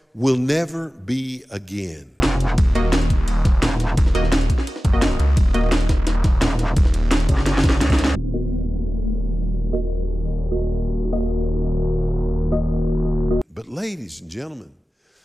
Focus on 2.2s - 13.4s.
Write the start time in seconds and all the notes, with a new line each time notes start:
2.23 F1, snare, closed hi-hat, ride
2.40 closed hi-hat, ride
2.58 D#1, kick, closed hi-hat, ride
2.75 A#3 F#4 D#5, closed hi-hat, ride
2.93 snare, closed hi-hat, ride
3.02 closed hi-hat
3.10 kick, closed hi-hat, ride
3.28 closed hi-hat, ride
3.45 D#1, kick, snare, closed hi-hat, ride
3.63 D#1, snare, closed hi-hat, ride
3.80 snare, closed hi-hat, ride
3.97 D#1, kick, closed hi-hat, ride
4.06 snare
4.15 D#1 A#3 F#4 D#5, closed hi-hat, ride
4.24 snare
4.32 snare, closed hi-hat, ride
4.41 closed hi-hat
4.50 kick, closed hi-hat, ride
4.58 snare
4.67 closed hi-hat, ride
4.76 snare
4.85 F#1, kick, closed hi-hat, ride
4.93 A#3 F#4 D#5
5.02 snare, closed hi-hat, ride
5.20 C#2, closed hi-hat, ride
5.37 D#1, kick, closed hi-hat, ride
5.54 A#3 F#4 D#5, closed hi-hat, ride
5.72 snare, closed hi-hat, ride
5.81 closed hi-hat
5.89 kick, snare, closed hi-hat, ride
6.07 snare, closed hi-hat, ride
6.24 D#1, kick, snare, closed hi-hat, ride
6.42 D#1, snare, closed hi-hat, ride
6.59 snare, closed hi-hat, ride
6.77 D#1, kick, closed hi-hat, ride
6.85 snare
6.94 D#1, closed hi-hat, ride
7.11 snare, closed hi-hat, ride
7.20 closed hi-hat
7.29 F#1, kick, closed hi-hat, ride
7.38 snare
7.46 snare, closed hi-hat, ride
7.58 snare
7.64 kick, snare, closed hi-hat, ride
7.70 snare
7.81 C#2, snare, closed hi-hat
7.90 kick, snare, closed hi-hat, ride
7.99 snare, closed hi-hat, ride
8.04 snare
8.07 snare, ride
8.16 D#1 D#3 A#3 F#4 A#4, crash, downlifter
8.33 A#3 F#4 D#5
9.73 A#3 F#4 D#5
10.51 A#3 F#4 D#5
11.13 A#3 F#4 D#5
12.52 A#3 F#4 D#5
13.31 A#3 F#4 D#5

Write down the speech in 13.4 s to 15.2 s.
But, ladies and gentlemen,